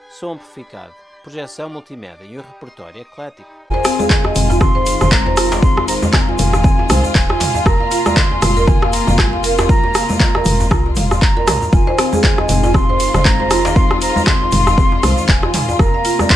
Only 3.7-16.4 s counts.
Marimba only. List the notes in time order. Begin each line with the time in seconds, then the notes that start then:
3.74 C5
3.85 C4
3.99 G#4
4.25 D#5
4.36 C4
4.50 F4
4.61 C4
4.75 C5
5.01 C5
5.12 C4
5.26 C5
5.37 F4
5.63 C4
5.88 C5
6.13 C4
6.28 F4
6.53 F5
6.64 C4
6.90 C5
7.30 F4
7.55 F5
7.66 A#4
7.81 F5
7.91 F4
8.06 D5
8.31 G#5
8.42 F4
8.57 A#4
8.68 F4
8.82 F5
9.08 F5
9.19 F4
9.33 F5
9.44 A#4
9.69 F4
9.95 F5
10.20 F4
10.35 A#4
10.60 A#5
10.71 F4
10.96 F5
11.37 A#4
11.62 A#5
11.73 F4
11.87 C5
11.98 C4
12.13 G#4
12.38 D#5
12.49 C4
12.64 F4
12.75 C4
12.89 C5
13.15 C5
13.26 C4
13.40 C5
13.51 F4
13.76 C4
14.02 C5
14.27 C4
14.42 F4
14.67 F5
14.78 C4
15.03 C5
15.43 F4
15.69 F5
15.79 A#4
15.94 F5
16.05 F4
16.19 D5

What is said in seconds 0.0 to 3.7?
som amplificado, projeção multimédia e um repertório eclético